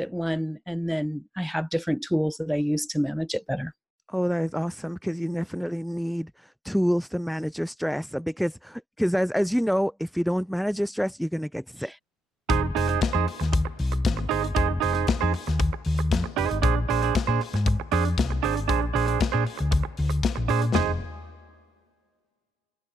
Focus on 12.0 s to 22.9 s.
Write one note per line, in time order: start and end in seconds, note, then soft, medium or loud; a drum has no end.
12.49 12.71 F1 loud
12.49 12.65 D#4 medium
12.49 12.63 G#4 loud
12.49 12.61 C5 medium
12.49 kick loud
12.49 closed hi-hat medium
12.62 muted clean electric guitar stroke soft
12.75 12.96 F1 medium
12.75 12.87 D#4 medium
12.75 12.88 G#4 medium
12.75 12.87 C5 medium
12.75 open hi-hat medium
12.88 13.00 D#4 soft
12.88 13.01 G#4 soft
12.88 13.00 C5 medium
12.88 closed hi-hat soft
13.01 muted fingered electric bass stroke soft
13.01 kick loud
13.01 snare loud
13.01 closed hi-hat soft
13.13 13.25 F2 medium
13.13 13.26 D#4 medium
13.13 13.26 G#4 medium
13.13 13.27 C5 medium
13.27 muted clean electric guitar stroke soft
13.27 open hi-hat medium
13.40 13.61 D#2 medium
13.40 muted clean electric guitar stroke soft
13.40 snare soft
13.40 closed hi-hat soft
13.53 muted clean electric guitar stroke soft
13.53 kick loud
13.53 closed hi-hat medium
13.65 muted clean electric guitar stroke soft
13.79 14.00 C2 medium
13.79 open hi-hat medium
13.92 muted clean electric guitar stroke soft
13.92 closed hi-hat soft
14.05 14.25 G#1 loud
14.05 kick loud
14.05 snare loud
14.05 closed hi-hat medium
14.17 muted clean electric guitar stroke soft
14.29 14.51 G1 medium
14.29 14.45 D#4 medium
14.29 14.43 G#4 medium
14.29 14.42 C5 medium
14.29 open hi-hat medium
14.43 muted clean electric guitar stroke medium
14.43 closed hi-hat soft
14.55 14.77 F1 medium
14.55 14.71 D#4 medium
14.55 14.69 G#4 medium
14.55 14.67 C5 medium
14.55 kick loud
14.55 closed hi-hat medium
14.68 muted clean electric guitar stroke medium
14.80 15.03 F1 medium
14.80 14.93 D#4 medium
14.80 14.93 G#4 medium
14.80 14.92 C5 medium
14.80 open hi-hat medium
14.93 15.06 D#4 soft
14.93 15.07 G#4 medium
14.93 15.06 C5 medium
14.93 closed hi-hat soft
15.07 muted clean electric guitar stroke soft
15.07 muted fingered electric bass stroke soft
15.07 kick loud
15.07 snare loud
15.07 closed hi-hat soft
15.21 15.32 F2 medium
15.21 15.32 D#4 medium
15.21 15.33 G#4 medium
15.21 15.33 C5 medium
15.33 muted clean electric guitar stroke soft
15.33 open hi-hat medium
15.46 15.68 D#2 medium
15.46 muted clean electric guitar stroke soft
15.46 snare soft
15.46 closed hi-hat soft
15.59 muted clean electric guitar stroke soft
15.59 kick loud
15.59 closed hi-hat medium
15.73 muted clean electric guitar stroke soft
15.85 16.12 D#2 medium
15.85 open hi-hat medium
15.98 muted clean electric guitar stroke soft
15.98 closed hi-hat soft
16.11 16.22 F2 loud
16.11 kick loud
16.11 snare medium
16.11 closed hi-hat medium
16.24 muted clean electric guitar stroke soft
16.36 16.48 F1 medium
16.36 16.57 D#4 medium
16.36 16.50 G#4 medium
16.36 16.49 C5 medium
16.36 open hi-hat medium
16.50 16.61 G#1 medium
16.50 muted clean electric guitar stroke soft
16.50 closed hi-hat soft
16.62 16.84 A#1 loud
16.62 16.78 D4 medium
16.62 16.76 G#4 medium
16.62 16.74 C5 medium
16.62 kick loud
16.62 closed hi-hat medium
16.76 muted clean electric guitar stroke soft
16.89 17.10 A#1 medium
16.89 17.01 D4 medium
16.89 17.01 G#4 medium
16.89 17.01 C5 medium
16.89 open hi-hat medium
17.02 17.14 D4 soft
17.02 17.14 G#4 medium
17.02 17.14 C5 medium
17.02 closed hi-hat soft
17.15 muted clean electric guitar stroke soft
17.15 muted fingered electric bass stroke soft
17.15 kick loud
17.15 snare loud
17.15 closed hi-hat medium
17.27 17.38 A#2 loud
17.27 17.40 D4 medium
17.27 17.41 G#4 medium
17.27 17.42 C5 medium
17.41 muted clean electric guitar stroke soft
17.41 open hi-hat medium
17.53 17.74 G#2 medium
17.53 muted clean electric guitar stroke soft
17.53 snare soft
17.53 closed hi-hat soft
17.66 muted clean electric guitar stroke soft
17.66 kick loud
17.66 closed hi-hat medium
17.80 muted clean electric guitar stroke soft
17.92 18.12 F2 loud
17.92 18.07 D4 medium
17.92 18.05 G#4 medium
17.92 18.04 C5 medium
17.92 open hi-hat medium
18.05 muted clean electric guitar stroke soft
18.05 closed hi-hat soft
18.18 18.38 C2 loud
18.18 kick medium
18.18 snare medium
18.18 closed hi-hat medium
18.30 muted clean electric guitar stroke soft
18.43 18.69 G#1 medium
18.43 18.58 D4 medium
18.43 18.56 G#4 medium
18.43 18.54 C5 medium
18.43 open hi-hat medium
18.56 muted clean electric guitar stroke medium
18.56 closed hi-hat soft
18.68 18.90 A#1 loud
18.68 18.84 D4 medium
18.68 18.81 G#4 medium
18.68 18.80 C5 medium
18.68 kick loud
18.68 closed hi-hat medium
18.81 muted clean electric guitar stroke soft
18.94 19.15 A#1 medium
18.94 19.06 D4 medium
18.94 19.06 G#4 medium
18.94 19.05 C5 medium
18.94 open hi-hat medium
19.06 19.18 D4 soft
19.06 19.20 G#4 soft
19.06 19.19 C5 medium
19.06 closed hi-hat soft
19.20 muted clean electric guitar stroke soft
19.20 muted fingered electric bass stroke soft
19.20 kick loud
19.20 snare loud
19.20 closed hi-hat medium
19.32 19.44 A#2 loud
19.32 19.44 D4 medium
19.32 19.44 G#4 medium
19.32 19.45 C5 medium
19.47 open hi-hat medium
19.58 19.80 D2 medium
19.58 muted clean electric guitar stroke soft
19.58 closed hi-hat soft
19.71 muted clean electric guitar stroke soft
19.71 kick loud
19.71 closed hi-hat medium
19.83 muted clean electric guitar stroke soft
19.97 20.19 D2 medium
19.97 open hi-hat medium
20.10 muted clean electric guitar stroke soft
20.10 closed hi-hat soft
20.23 kick loud
20.23 snare loud
20.23 closed hi-hat medium
20.36 20.47 A#1 medium
20.36 muted clean electric guitar stroke soft
20.48 20.70 A#2 medium
20.48 20.64 D4 medium
20.48 20.62 G#4 medium
20.48 20.61 C5 medium
20.48 open hi-hat medium
20.62 muted clean electric guitar stroke soft
20.62 closed hi-hat soft
20.74 20.99 F1 loud
20.74 20.90 D#4 medium
20.74 20.90 G#4 medium
20.74 20.91 C5 medium
20.74 snare loud
20.74 floor tom loud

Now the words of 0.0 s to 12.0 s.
it one and then i have different tools that i use to manage it better Oh, that is awesome because you definitely need tools to manage your stress. Uh, because, because as as you know, if you don't manage your stress, you're gonna get sick.